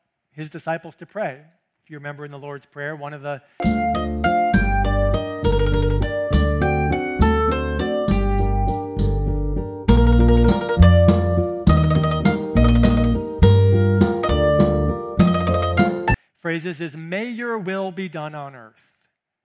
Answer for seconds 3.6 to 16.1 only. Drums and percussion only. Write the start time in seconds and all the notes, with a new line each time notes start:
3.65 riq
4.25 riq
4.54 riq
5.44 riq
6.04 riq
6.34 riq
7.21 riq
7.79 riq
8.08 riq
8.38 riq
8.68 riq
8.99 riq
9.89 riq
10.48 riq
11.08 riq
11.67 riq
12.25 riq
12.85 riq
13.43 riq
14.01 riq
14.60 riq
15.19 riq
15.79 riq
16.10 riq